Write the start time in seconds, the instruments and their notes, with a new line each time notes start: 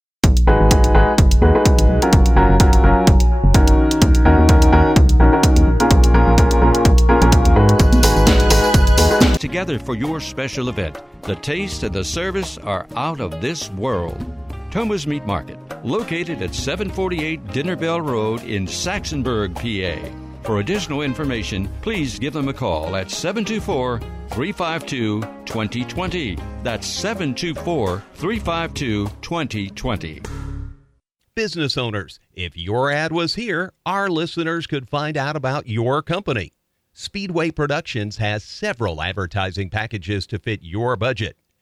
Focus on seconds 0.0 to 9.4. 0.24 fm bass G#1, ambient pad G#4, kick, closed hi-hat
0.30 ambient pad D#5
0.37 closed hi-hat
0.45 fm bass G#1, upright piano G#3 D#4 F#4 G#4 B4, ambient pad B5
0.60 fm bass G#1
0.71 upright piano G#3 D#4 F#4 G#4 B4, kick, closed hi-hat
0.84 closed hi-hat
0.95 fm bass G#1, upright piano G#3 D#4 F#4 G#4 B4
1.18 fm bass F#1, kick, closed hi-hat
1.31 closed hi-hat
1.42 fm bass D#2, upright piano G#3 D#4 F#4 G#4 B4
1.55 upright piano G#3 D#4 F#4 G#4 B4
1.65 kick, closed hi-hat
1.78 fm bass G#1, closed hi-hat
1.89 fm bass B1
2.02 upright piano F#3 C#4 F4 F#4 A#4, closed hi-hat
2.13 fm bass F#1, ambient pad F#4, kick, closed hi-hat
2.26 closed hi-hat
2.36 fm bass F#1, upright piano F#3 C#4 F4 F#4 A#4, ambient pad G#5
2.43 ambient pad C#5 A#5
2.49 fm bass F#1
2.60 upright piano F#3 C#4 F4 F#4 A#4, kick, closed hi-hat
2.73 closed hi-hat
2.84 fm bass F#1, upright piano F#3 C#4 F4 F#4 A#4
3.07 fm bass F#1, kick, closed hi-hat
3.20 closed hi-hat
3.44 fm bass F#1
3.54 upright piano D#3 C#4 D#4 F#4 A#4, kick, closed hi-hat
3.67 closed hi-hat
3.78 ambient pad D#4
3.91 ambient pad F#5, closed hi-hat
4.02 fm bass D#2, kick, closed hi-hat
4.13 ambient pad A#4, closed hi-hat
4.25 fm bass D#2, upright piano D#3 C#4 D#4 F#4 A#4
4.38 fm bass D#2
4.49 upright piano D#3 C#4 D#4 F#4 A#4, kick, closed hi-hat
4.62 closed hi-hat
4.73 fm bass D#2, upright piano D#3 C#4 D#4 F#4 A#4
4.96 fm bass C#2, kick, closed hi-hat
5.09 closed hi-hat
5.20 fm bass A#1, upright piano D#3 C#4 D#4 F#4 A#4
5.33 upright piano D#3 C#4 D#4 F#4 A#4
5.43 kick, closed hi-hat
5.56 fm bass D#2, closed hi-hat
5.67 fm bass A#1
5.80 upright piano A#2 C#4 F4 G#4 A#4, ambient pad A#5, closed hi-hat
5.91 fm bass A#1, kick, closed hi-hat
6.04 ambient pad C#6, closed hi-hat
6.14 fm bass A#1, upright piano A#2 C#4 F4 G#4 A#4
6.27 fm bass A#1
6.38 upright piano A#2 C#4 F4 G#4 A#4, kick, closed hi-hat
6.51 closed hi-hat
6.61 fm bass A#1, upright piano A#2 C#4 F4 G#4 A#4
6.75 closed hi-hat
6.85 fm bass A#1, kick, closed hi-hat
6.98 closed hi-hat
7.09 upright piano A#2 C#4 F4 G#4 A#4
7.22 fm bass A#1, upright piano A#2 C#4 F4 G#4 A#4, closed hi-hat
7.32 kick, closed hi-hat
7.45 fm bass D#2, closed hi-hat
7.56 fm bass G#2, upright piano G#3 D#4 F#4 G#4 B4
7.69 closed hi-hat
7.79 fm bass G#1, ambient pad G#4, violin section B4 G#5 F#6, kick, closed hi-hat, tambourine
7.92 closed hi-hat, tambourine, high conga
8.00 fm bass G#1, upright piano G#3 D#4 F#4 G#4 B4, ambient pad D#5, open hi-hat, tambourine
8.16 fm bass G#1, tambourine
8.27 upright piano G#3 D#4 F#4 G#4 B4, kick, snare, closed hi-hat, tambourine
8.33 ambient pad B5
8.40 closed hi-hat, tambourine
8.50 fm bass G#1, upright piano G#3 D#4 F#4 G#4 B4, open hi-hat, tambourine
8.64 tambourine
8.74 fm bass F#1, kick, closed hi-hat, tambourine
8.87 closed hi-hat, tambourine
8.97 fm bass D#2, upright piano G#3 D#4 F#4 G#4 B4, open hi-hat, tambourine
9.11 upright piano G#3 D#4 F#4 G#4 B4, tambourine
9.20 kick, snare, closed hi-hat, tambourine, high conga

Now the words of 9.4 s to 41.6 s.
together for your special event. The taste and the service are out of this world. Thoma's Meat Market, located at 748 Dinner Bell Road in Saxonburg, PA. For additional information, please give them a call at 724 352 2020. That's 724 352 2020. Business owners, if your ad was here, our listeners could find out about your company. Speedway Productions has several advertising packages to fit your budget.